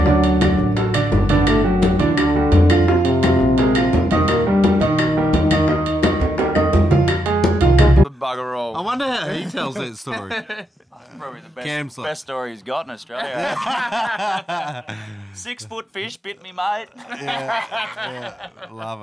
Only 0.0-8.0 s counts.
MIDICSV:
0, 0, Header, 1, 5, 480
1, 0, Start_track
1, 0, Key_signature, -3, "major"
1, 0, Tempo, 351083
1, 89, Time_signature, 4, 2, 24, 8
1, 10996, End_track
2, 0, Start_track
2, 0, Title_t, "Grand piano"
2, 0, Program_c, 0, 0
2, 90, Note_on_c, 0, 50, 77
2, 93, Note_on_c, 0, 62, 76
2, 95, Note_on_c, 0, 74, 78
2, 484, Note_off_c, 0, 50, 0
2, 486, Note_off_c, 0, 62, 0
2, 487, Note_off_c, 0, 74, 0
2, 564, Note_on_c, 0, 50, 67
2, 567, Note_on_c, 0, 62, 64
2, 574, Note_on_c, 0, 74, 63
2, 961, Note_off_c, 0, 50, 0
2, 963, Note_off_c, 0, 62, 0
2, 967, Note_off_c, 0, 74, 0
2, 1051, Note_on_c, 0, 54, 63
2, 1059, Note_on_c, 0, 66, 64
2, 1060, Note_on_c, 0, 69, 63
2, 1248, Note_off_c, 0, 54, 0
2, 1253, Note_off_c, 0, 66, 0
2, 1253, Note_off_c, 0, 69, 0
2, 1285, Note_on_c, 0, 50, 73
2, 1291, Note_on_c, 0, 62, 78
2, 1293, Note_on_c, 0, 74, 80
2, 1682, Note_off_c, 0, 50, 0
2, 1686, Note_off_c, 0, 62, 0
2, 1687, Note_off_c, 0, 74, 0
2, 1773, Note_on_c, 0, 50, 86
2, 1778, Note_on_c, 0, 74, 88
2, 1780, Note_on_c, 0, 62, 81
2, 2167, Note_off_c, 0, 50, 0
2, 2170, Note_off_c, 0, 74, 0
2, 2172, Note_off_c, 0, 62, 0
2, 2242, Note_on_c, 0, 54, 69
2, 2245, Note_on_c, 0, 66, 72
2, 2248, Note_on_c, 0, 67, 70
2, 2444, Note_off_c, 0, 54, 0
2, 2446, Note_off_c, 0, 66, 0
2, 2447, Note_off_c, 0, 67, 0
2, 2489, Note_on_c, 0, 54, 53
2, 2490, Note_on_c, 0, 66, 57
2, 2497, Note_on_c, 0, 67, 59
2, 2688, Note_off_c, 0, 54, 0
2, 2689, Note_off_c, 0, 66, 0
2, 2693, Note_off_c, 0, 67, 0
2, 2724, Note_on_c, 0, 50, 72
2, 2732, Note_on_c, 0, 62, 80
2, 2735, Note_on_c, 0, 74, 78
2, 3122, Note_off_c, 0, 50, 0
2, 3127, Note_off_c, 0, 62, 0
2, 3129, Note_off_c, 0, 74, 0
2, 3220, Note_on_c, 0, 55, 63
2, 3220, Note_on_c, 0, 66, 69
2, 3225, Note_on_c, 0, 67, 62
2, 3612, Note_off_c, 0, 55, 0
2, 3612, Note_off_c, 0, 66, 0
2, 3615, Note_off_c, 0, 67, 0
2, 3689, Note_on_c, 0, 53, 86
2, 3700, Note_on_c, 0, 65, 77
2, 3703, Note_on_c, 0, 77, 84
2, 3889, Note_off_c, 0, 53, 0
2, 3895, Note_off_c, 0, 65, 0
2, 3897, Note_off_c, 0, 77, 0
2, 3930, Note_on_c, 0, 53, 74
2, 3940, Note_on_c, 0, 65, 76
2, 3940, Note_on_c, 0, 77, 77
2, 4326, Note_off_c, 0, 53, 0
2, 4332, Note_off_c, 0, 65, 0
2, 4332, Note_off_c, 0, 77, 0
2, 4411, Note_on_c, 0, 65, 69
2, 4414, Note_on_c, 0, 53, 70
2, 4423, Note_on_c, 0, 77, 62
2, 4807, Note_off_c, 0, 65, 0
2, 4808, Note_off_c, 0, 53, 0
2, 4813, Note_off_c, 0, 77, 0
2, 4899, Note_on_c, 0, 56, 73
2, 4903, Note_on_c, 0, 70, 70
2, 4906, Note_on_c, 0, 68, 68
2, 5095, Note_off_c, 0, 56, 0
2, 5097, Note_off_c, 0, 70, 0
2, 5099, Note_off_c, 0, 68, 0
2, 5146, Note_on_c, 0, 53, 77
2, 5150, Note_on_c, 0, 77, 79
2, 5154, Note_on_c, 0, 65, 74
2, 5536, Note_off_c, 0, 53, 0
2, 5538, Note_off_c, 0, 77, 0
2, 5540, Note_off_c, 0, 65, 0
2, 5624, Note_on_c, 0, 51, 87
2, 5632, Note_on_c, 0, 63, 77
2, 5638, Note_on_c, 0, 75, 93
2, 6014, Note_off_c, 0, 51, 0
2, 6019, Note_off_c, 0, 63, 0
2, 6022, Note_off_c, 0, 75, 0
2, 6106, Note_on_c, 0, 55, 72
2, 6107, Note_on_c, 0, 67, 69
2, 6110, Note_on_c, 0, 70, 67
2, 6299, Note_off_c, 0, 55, 0
2, 6299, Note_off_c, 0, 67, 0
2, 6301, Note_off_c, 0, 70, 0
2, 6341, Note_on_c, 0, 55, 68
2, 6344, Note_on_c, 0, 67, 57
2, 6344, Note_on_c, 0, 70, 58
2, 6535, Note_off_c, 0, 55, 0
2, 6537, Note_off_c, 0, 67, 0
2, 6537, Note_off_c, 0, 70, 0
2, 6573, Note_on_c, 0, 63, 87
2, 6578, Note_on_c, 0, 51, 82
2, 6583, Note_on_c, 0, 75, 87
2, 6967, Note_off_c, 0, 63, 0
2, 6970, Note_off_c, 0, 51, 0
2, 6973, Note_off_c, 0, 75, 0
2, 7067, Note_on_c, 0, 55, 66
2, 7074, Note_on_c, 0, 67, 75
2, 7078, Note_on_c, 0, 70, 70
2, 7455, Note_off_c, 0, 55, 0
2, 7459, Note_off_c, 0, 67, 0
2, 7461, Note_off_c, 0, 70, 0
2, 7545, Note_on_c, 0, 51, 76
2, 7549, Note_on_c, 0, 63, 85
2, 7554, Note_on_c, 0, 75, 88
2, 7737, Note_off_c, 0, 51, 0
2, 7739, Note_off_c, 0, 63, 0
2, 7742, Note_off_c, 0, 75, 0
2, 7775, Note_on_c, 0, 51, 76
2, 7781, Note_on_c, 0, 75, 78
2, 7786, Note_on_c, 0, 63, 76
2, 8168, Note_off_c, 0, 51, 0
2, 8171, Note_off_c, 0, 75, 0
2, 8174, Note_off_c, 0, 63, 0
2, 8251, Note_on_c, 0, 51, 68
2, 8261, Note_on_c, 0, 63, 71
2, 8262, Note_on_c, 0, 75, 67
2, 8645, Note_off_c, 0, 51, 0
2, 8651, Note_off_c, 0, 63, 0
2, 8651, Note_off_c, 0, 75, 0
2, 8723, Note_on_c, 0, 55, 64
2, 8731, Note_on_c, 0, 70, 71
2, 8733, Note_on_c, 0, 67, 67
2, 8924, Note_off_c, 0, 55, 0
2, 8928, Note_off_c, 0, 70, 0
2, 8929, Note_off_c, 0, 67, 0
2, 8955, Note_on_c, 0, 51, 72
2, 8965, Note_on_c, 0, 63, 76
2, 8967, Note_on_c, 0, 75, 78
2, 9355, Note_off_c, 0, 51, 0
2, 9361, Note_off_c, 0, 63, 0
2, 9362, Note_off_c, 0, 75, 0
2, 9441, Note_on_c, 0, 53, 83
2, 9450, Note_on_c, 0, 65, 82
2, 9454, Note_on_c, 0, 77, 86
2, 9642, Note_off_c, 0, 53, 0
2, 9647, Note_off_c, 0, 65, 0
2, 9649, Note_off_c, 0, 77, 0
2, 9923, Note_on_c, 0, 56, 75
2, 9925, Note_on_c, 0, 68, 74
2, 9927, Note_on_c, 0, 80, 74
2, 10318, Note_off_c, 0, 56, 0
2, 10320, Note_off_c, 0, 68, 0
2, 10321, Note_off_c, 0, 80, 0
2, 10405, Note_on_c, 0, 53, 86
2, 10406, Note_on_c, 0, 65, 82
2, 10409, Note_on_c, 0, 77, 80
2, 10799, Note_off_c, 0, 53, 0
2, 10800, Note_off_c, 0, 65, 0
2, 10802, Note_off_c, 0, 77, 0
2, 10892, Note_on_c, 0, 53, 76
2, 10894, Note_on_c, 0, 65, 66
2, 10898, Note_on_c, 0, 80, 76
2, 10996, Note_off_c, 0, 53, 0
2, 10996, Note_off_c, 0, 65, 0
2, 10996, Note_off_c, 0, 80, 0
2, 10996, End_track
3, 0, Start_track
3, 0, Title_t, "Trombone section"
3, 0, Program_c, 1, 61
3, 0, Note_on_c, 1, 42, 77
3, 0, Note_on_c, 1, 54, 103
3, 1350, Note_off_c, 1, 54, 0
3, 1363, Note_off_c, 1, 42, 0
3, 1788, Note_on_c, 1, 59, 92
3, 1809, Note_on_c, 1, 47, 65
3, 2005, Note_off_c, 1, 59, 0
3, 2013, Note_on_c, 1, 57, 91
3, 2016, Note_off_c, 1, 47, 0
3, 2035, Note_on_c, 1, 45, 68
3, 2250, Note_on_c, 1, 54, 88
3, 2254, Note_off_c, 1, 57, 0
3, 2265, Note_off_c, 1, 45, 0
3, 2270, Note_on_c, 1, 42, 73
3, 2699, Note_off_c, 1, 54, 0
3, 2710, Note_off_c, 1, 42, 0
3, 2714, Note_on_c, 1, 52, 84
3, 2735, Note_on_c, 1, 64, 70
3, 2943, Note_on_c, 1, 50, 95
3, 2964, Note_off_c, 1, 52, 0
3, 2968, Note_on_c, 1, 62, 70
3, 2975, Note_off_c, 1, 64, 0
3, 3865, Note_off_c, 1, 50, 0
3, 3878, Note_off_c, 1, 62, 0
3, 3922, Note_on_c, 1, 48, 81
3, 3946, Note_on_c, 1, 60, 64
3, 4033, Note_off_c, 1, 48, 0
3, 4052, Note_off_c, 1, 60, 0
3, 4171, Note_on_c, 1, 48, 96
3, 4203, Note_on_c, 1, 60, 73
3, 5559, Note_off_c, 1, 48, 0
3, 5574, Note_off_c, 1, 60, 0
3, 5635, Note_on_c, 1, 60, 89
3, 5657, Note_on_c, 1, 48, 75
3, 5857, Note_on_c, 1, 58, 92
3, 5865, Note_off_c, 1, 60, 0
3, 5876, Note_off_c, 1, 48, 0
3, 5876, Note_on_c, 1, 46, 74
3, 6080, Note_off_c, 1, 58, 0
3, 6089, Note_off_c, 1, 46, 0
3, 6100, Note_on_c, 1, 55, 88
3, 6133, Note_on_c, 1, 43, 72
3, 6544, Note_off_c, 1, 55, 0
3, 6561, Note_off_c, 1, 43, 0
3, 6584, Note_on_c, 1, 51, 84
3, 6606, Note_on_c, 1, 63, 75
3, 9216, Note_off_c, 1, 51, 0
3, 9227, Note_off_c, 1, 63, 0
3, 10423, Note_on_c, 1, 51, 82
3, 10434, Note_on_c, 1, 63, 66
3, 10527, Note_off_c, 1, 51, 0
3, 10536, Note_off_c, 1, 63, 0
3, 10647, Note_on_c, 1, 56, 110
3, 10664, Note_on_c, 1, 44, 90
3, 10755, Note_off_c, 1, 56, 0
3, 10768, Note_off_c, 1, 44, 0
3, 10895, Note_on_c, 1, 55, 105
3, 10902, Note_on_c, 1, 43, 83
3, 10996, Note_off_c, 1, 43, 0
3, 10996, Note_off_c, 1, 55, 0
3, 10996, End_track
4, 0, Start_track
4, 0, Title_t, "Upright bass"
4, 0, Program_c, 2, 32
4, 0, Note_on_c, 2, 38, 94
4, 732, Note_off_c, 2, 38, 0
4, 795, Note_on_c, 2, 33, 89
4, 1473, Note_off_c, 2, 33, 0
4, 1527, Note_on_c, 2, 31, 85
4, 2653, Note_off_c, 2, 31, 0
4, 2718, Note_on_c, 2, 38, 91
4, 3396, Note_off_c, 2, 38, 0
4, 3436, Note_on_c, 2, 41, 84
4, 4567, Note_off_c, 2, 41, 0
4, 4645, Note_on_c, 2, 34, 95
4, 5319, Note_off_c, 2, 34, 0
4, 5367, Note_on_c, 2, 39, 89
4, 6492, Note_off_c, 2, 39, 0
4, 6560, Note_on_c, 2, 34, 94
4, 7236, Note_off_c, 2, 34, 0
4, 7285, Note_on_c, 2, 39, 96
4, 8409, Note_off_c, 2, 39, 0
4, 8478, Note_on_c, 2, 39, 97
4, 9153, Note_off_c, 2, 39, 0
4, 9209, Note_on_c, 2, 41, 84
4, 10329, Note_off_c, 2, 41, 0
4, 10400, Note_on_c, 2, 36, 100
4, 10996, Note_off_c, 2, 36, 0
4, 10996, End_track
5, 0, Start_track
5, 0, Title_t, "Drums"
5, 80, Note_on_c, 9, 60, 63
5, 93, Note_on_c, 9, 63, 35
5, 216, Note_off_c, 9, 60, 0
5, 229, Note_off_c, 9, 63, 0
5, 323, Note_on_c, 9, 65, 71
5, 330, Note_on_c, 9, 63, 36
5, 460, Note_off_c, 9, 65, 0
5, 466, Note_off_c, 9, 63, 0
5, 563, Note_on_c, 9, 65, 88
5, 563, Note_on_c, 9, 66, 63
5, 569, Note_on_c, 9, 60, 60
5, 571, Note_on_c, 9, 63, 88
5, 573, Note_on_c, 9, 75, 58
5, 700, Note_off_c, 9, 65, 0
5, 700, Note_off_c, 9, 66, 0
5, 706, Note_off_c, 9, 60, 0
5, 708, Note_off_c, 9, 63, 0
5, 710, Note_off_c, 9, 75, 0
5, 812, Note_on_c, 9, 60, 33
5, 819, Note_on_c, 9, 63, 31
5, 949, Note_off_c, 9, 60, 0
5, 956, Note_off_c, 9, 63, 0
5, 1047, Note_on_c, 9, 60, 70
5, 1051, Note_on_c, 9, 65, 68
5, 1057, Note_on_c, 9, 63, 32
5, 1183, Note_off_c, 9, 60, 0
5, 1188, Note_off_c, 9, 65, 0
5, 1193, Note_off_c, 9, 63, 0
5, 1285, Note_on_c, 9, 75, 68
5, 1291, Note_on_c, 9, 65, 94
5, 1300, Note_on_c, 9, 60, 29
5, 1300, Note_on_c, 9, 63, 31
5, 1422, Note_off_c, 9, 75, 0
5, 1428, Note_off_c, 9, 65, 0
5, 1437, Note_off_c, 9, 60, 0
5, 1437, Note_off_c, 9, 63, 0
5, 1530, Note_on_c, 9, 66, 70
5, 1531, Note_on_c, 9, 60, 31
5, 1531, Note_on_c, 9, 61, 81
5, 1540, Note_on_c, 9, 63, 74
5, 1667, Note_off_c, 9, 66, 0
5, 1668, Note_off_c, 9, 60, 0
5, 1668, Note_off_c, 9, 61, 0
5, 1677, Note_off_c, 9, 63, 0
5, 1765, Note_on_c, 9, 60, 31
5, 1768, Note_on_c, 9, 65, 74
5, 1773, Note_on_c, 9, 63, 74
5, 1902, Note_off_c, 9, 60, 0
5, 1904, Note_off_c, 9, 65, 0
5, 1909, Note_off_c, 9, 63, 0
5, 2008, Note_on_c, 9, 65, 99
5, 2009, Note_on_c, 9, 75, 66
5, 2013, Note_on_c, 9, 60, 66
5, 2144, Note_off_c, 9, 65, 0
5, 2146, Note_off_c, 9, 75, 0
5, 2150, Note_off_c, 9, 60, 0
5, 2268, Note_on_c, 9, 63, 33
5, 2405, Note_off_c, 9, 63, 0
5, 2487, Note_on_c, 9, 60, 62
5, 2495, Note_on_c, 9, 65, 70
5, 2495, Note_on_c, 9, 66, 52
5, 2500, Note_on_c, 9, 63, 94
5, 2624, Note_off_c, 9, 60, 0
5, 2632, Note_off_c, 9, 65, 0
5, 2632, Note_off_c, 9, 66, 0
5, 2636, Note_off_c, 9, 63, 0
5, 2728, Note_on_c, 9, 65, 62
5, 2734, Note_on_c, 9, 60, 33
5, 2751, Note_on_c, 9, 63, 34
5, 2865, Note_off_c, 9, 65, 0
5, 2871, Note_off_c, 9, 60, 0
5, 2888, Note_off_c, 9, 63, 0
5, 2973, Note_on_c, 9, 75, 64
5, 2974, Note_on_c, 9, 65, 96
5, 2977, Note_on_c, 9, 60, 63
5, 2994, Note_on_c, 9, 63, 31
5, 3110, Note_off_c, 9, 75, 0
5, 3111, Note_off_c, 9, 65, 0
5, 3114, Note_off_c, 9, 60, 0
5, 3131, Note_off_c, 9, 63, 0
5, 3214, Note_on_c, 9, 60, 34
5, 3235, Note_on_c, 9, 63, 35
5, 3351, Note_off_c, 9, 60, 0
5, 3372, Note_off_c, 9, 63, 0
5, 3444, Note_on_c, 9, 65, 61
5, 3444, Note_on_c, 9, 66, 74
5, 3452, Note_on_c, 9, 60, 32
5, 3452, Note_on_c, 9, 61, 78
5, 3473, Note_on_c, 9, 63, 69
5, 3580, Note_off_c, 9, 65, 0
5, 3580, Note_off_c, 9, 66, 0
5, 3589, Note_off_c, 9, 60, 0
5, 3589, Note_off_c, 9, 61, 0
5, 3610, Note_off_c, 9, 63, 0
5, 3689, Note_on_c, 9, 65, 92
5, 3691, Note_on_c, 9, 75, 68
5, 3696, Note_on_c, 9, 60, 31
5, 3704, Note_on_c, 9, 63, 75
5, 3825, Note_off_c, 9, 65, 0
5, 3828, Note_off_c, 9, 75, 0
5, 3833, Note_off_c, 9, 60, 0
5, 3841, Note_off_c, 9, 63, 0
5, 3942, Note_on_c, 9, 60, 71
5, 4078, Note_off_c, 9, 60, 0
5, 4168, Note_on_c, 9, 65, 75
5, 4187, Note_on_c, 9, 63, 32
5, 4305, Note_off_c, 9, 65, 0
5, 4324, Note_off_c, 9, 63, 0
5, 4414, Note_on_c, 9, 65, 87
5, 4414, Note_on_c, 9, 66, 56
5, 4424, Note_on_c, 9, 75, 56
5, 4426, Note_on_c, 9, 63, 97
5, 4427, Note_on_c, 9, 60, 58
5, 4551, Note_off_c, 9, 65, 0
5, 4551, Note_off_c, 9, 66, 0
5, 4560, Note_off_c, 9, 75, 0
5, 4563, Note_off_c, 9, 63, 0
5, 4564, Note_off_c, 9, 60, 0
5, 4658, Note_on_c, 9, 63, 31
5, 4667, Note_on_c, 9, 60, 31
5, 4795, Note_off_c, 9, 63, 0
5, 4804, Note_off_c, 9, 60, 0
5, 4891, Note_on_c, 9, 65, 73
5, 4908, Note_on_c, 9, 63, 36
5, 4912, Note_on_c, 9, 60, 61
5, 5028, Note_off_c, 9, 65, 0
5, 5044, Note_off_c, 9, 63, 0
5, 5049, Note_off_c, 9, 60, 0
5, 5129, Note_on_c, 9, 65, 93
5, 5137, Note_on_c, 9, 63, 33
5, 5142, Note_on_c, 9, 75, 62
5, 5152, Note_on_c, 9, 60, 28
5, 5266, Note_off_c, 9, 65, 0
5, 5273, Note_off_c, 9, 63, 0
5, 5279, Note_off_c, 9, 75, 0
5, 5288, Note_off_c, 9, 60, 0
5, 5376, Note_on_c, 9, 66, 78
5, 5383, Note_on_c, 9, 63, 82
5, 5390, Note_on_c, 9, 60, 35
5, 5390, Note_on_c, 9, 61, 80
5, 5512, Note_off_c, 9, 66, 0
5, 5519, Note_off_c, 9, 63, 0
5, 5527, Note_off_c, 9, 60, 0
5, 5527, Note_off_c, 9, 61, 0
5, 5617, Note_on_c, 9, 65, 67
5, 5627, Note_on_c, 9, 60, 31
5, 5630, Note_on_c, 9, 63, 79
5, 5753, Note_off_c, 9, 65, 0
5, 5763, Note_off_c, 9, 60, 0
5, 5767, Note_off_c, 9, 63, 0
5, 5851, Note_on_c, 9, 65, 96
5, 5858, Note_on_c, 9, 60, 68
5, 5861, Note_on_c, 9, 75, 61
5, 5864, Note_on_c, 9, 63, 31
5, 5988, Note_off_c, 9, 65, 0
5, 5995, Note_off_c, 9, 60, 0
5, 5997, Note_off_c, 9, 75, 0
5, 6000, Note_off_c, 9, 63, 0
5, 6098, Note_on_c, 9, 63, 32
5, 6235, Note_off_c, 9, 63, 0
5, 6340, Note_on_c, 9, 65, 65
5, 6340, Note_on_c, 9, 66, 57
5, 6342, Note_on_c, 9, 60, 58
5, 6342, Note_on_c, 9, 63, 89
5, 6476, Note_off_c, 9, 65, 0
5, 6476, Note_off_c, 9, 66, 0
5, 6479, Note_off_c, 9, 60, 0
5, 6479, Note_off_c, 9, 63, 0
5, 6578, Note_on_c, 9, 63, 33
5, 6582, Note_on_c, 9, 65, 61
5, 6715, Note_off_c, 9, 63, 0
5, 6719, Note_off_c, 9, 65, 0
5, 6813, Note_on_c, 9, 63, 32
5, 6816, Note_on_c, 9, 65, 92
5, 6821, Note_on_c, 9, 75, 71
5, 6826, Note_on_c, 9, 60, 64
5, 6950, Note_off_c, 9, 63, 0
5, 6953, Note_off_c, 9, 65, 0
5, 6957, Note_off_c, 9, 75, 0
5, 6962, Note_off_c, 9, 60, 0
5, 7054, Note_on_c, 9, 63, 36
5, 7065, Note_on_c, 9, 60, 30
5, 7191, Note_off_c, 9, 63, 0
5, 7201, Note_off_c, 9, 60, 0
5, 7291, Note_on_c, 9, 63, 76
5, 7294, Note_on_c, 9, 60, 36
5, 7294, Note_on_c, 9, 61, 81
5, 7298, Note_on_c, 9, 65, 67
5, 7298, Note_on_c, 9, 66, 70
5, 7427, Note_off_c, 9, 63, 0
5, 7430, Note_off_c, 9, 60, 0
5, 7430, Note_off_c, 9, 61, 0
5, 7435, Note_off_c, 9, 65, 0
5, 7435, Note_off_c, 9, 66, 0
5, 7530, Note_on_c, 9, 60, 32
5, 7531, Note_on_c, 9, 65, 93
5, 7534, Note_on_c, 9, 63, 81
5, 7536, Note_on_c, 9, 75, 70
5, 7667, Note_off_c, 9, 60, 0
5, 7668, Note_off_c, 9, 65, 0
5, 7671, Note_off_c, 9, 63, 0
5, 7672, Note_off_c, 9, 75, 0
5, 7764, Note_on_c, 9, 60, 63
5, 7773, Note_on_c, 9, 63, 34
5, 7901, Note_off_c, 9, 60, 0
5, 7910, Note_off_c, 9, 63, 0
5, 8015, Note_on_c, 9, 65, 72
5, 8020, Note_on_c, 9, 63, 33
5, 8151, Note_off_c, 9, 65, 0
5, 8157, Note_off_c, 9, 63, 0
5, 8240, Note_on_c, 9, 60, 61
5, 8248, Note_on_c, 9, 75, 57
5, 8250, Note_on_c, 9, 65, 92
5, 8250, Note_on_c, 9, 66, 57
5, 8255, Note_on_c, 9, 63, 98
5, 8377, Note_off_c, 9, 60, 0
5, 8385, Note_off_c, 9, 75, 0
5, 8387, Note_off_c, 9, 65, 0
5, 8387, Note_off_c, 9, 66, 0
5, 8392, Note_off_c, 9, 63, 0
5, 8476, Note_on_c, 9, 60, 33
5, 8496, Note_on_c, 9, 65, 80
5, 8497, Note_on_c, 9, 63, 33
5, 8612, Note_off_c, 9, 60, 0
5, 8633, Note_off_c, 9, 63, 0
5, 8633, Note_off_c, 9, 65, 0
5, 8722, Note_on_c, 9, 60, 69
5, 8733, Note_on_c, 9, 63, 34
5, 8737, Note_on_c, 9, 65, 89
5, 8859, Note_off_c, 9, 60, 0
5, 8870, Note_off_c, 9, 63, 0
5, 8874, Note_off_c, 9, 65, 0
5, 8958, Note_on_c, 9, 60, 31
5, 8959, Note_on_c, 9, 75, 62
5, 8968, Note_on_c, 9, 65, 80
5, 8974, Note_on_c, 9, 63, 75
5, 9095, Note_off_c, 9, 60, 0
5, 9095, Note_off_c, 9, 75, 0
5, 9105, Note_off_c, 9, 65, 0
5, 9111, Note_off_c, 9, 63, 0
5, 9201, Note_on_c, 9, 60, 35
5, 9201, Note_on_c, 9, 61, 77
5, 9206, Note_on_c, 9, 66, 74
5, 9338, Note_off_c, 9, 60, 0
5, 9338, Note_off_c, 9, 61, 0
5, 9342, Note_off_c, 9, 66, 0
5, 9434, Note_on_c, 9, 60, 33
5, 9446, Note_on_c, 9, 66, 72
5, 9447, Note_on_c, 9, 64, 86
5, 9571, Note_off_c, 9, 60, 0
5, 9583, Note_off_c, 9, 66, 0
5, 9584, Note_off_c, 9, 64, 0
5, 9677, Note_on_c, 9, 60, 73
5, 9678, Note_on_c, 9, 65, 92
5, 9687, Note_on_c, 9, 75, 65
5, 9689, Note_on_c, 9, 63, 35
5, 9813, Note_off_c, 9, 60, 0
5, 9815, Note_off_c, 9, 65, 0
5, 9824, Note_off_c, 9, 75, 0
5, 9826, Note_off_c, 9, 63, 0
5, 9924, Note_on_c, 9, 65, 74
5, 9928, Note_on_c, 9, 63, 33
5, 10060, Note_off_c, 9, 65, 0
5, 10064, Note_off_c, 9, 63, 0
5, 10166, Note_on_c, 9, 60, 60
5, 10169, Note_on_c, 9, 63, 106
5, 10303, Note_off_c, 9, 60, 0
5, 10305, Note_off_c, 9, 63, 0
5, 10401, Note_on_c, 9, 65, 70
5, 10412, Note_on_c, 9, 63, 35
5, 10538, Note_off_c, 9, 65, 0
5, 10548, Note_off_c, 9, 63, 0
5, 10643, Note_on_c, 9, 75, 70
5, 10646, Note_on_c, 9, 60, 75
5, 10646, Note_on_c, 9, 65, 96
5, 10650, Note_on_c, 9, 63, 34
5, 10650, Note_on_c, 9, 64, 85
5, 10779, Note_off_c, 9, 75, 0
5, 10782, Note_off_c, 9, 60, 0
5, 10783, Note_off_c, 9, 65, 0
5, 10787, Note_off_c, 9, 63, 0
5, 10787, Note_off_c, 9, 64, 0
5, 10885, Note_on_c, 9, 63, 34
5, 10885, Note_on_c, 9, 64, 73
5, 10996, Note_off_c, 9, 63, 0
5, 10996, Note_off_c, 9, 64, 0
5, 10996, End_track
0, 0, End_of_file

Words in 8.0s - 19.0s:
the bugger all. I wonder how he tells that story. Probably the best, Cam's like- best story he's got in Australia. Six foot fish bit me, mate. Love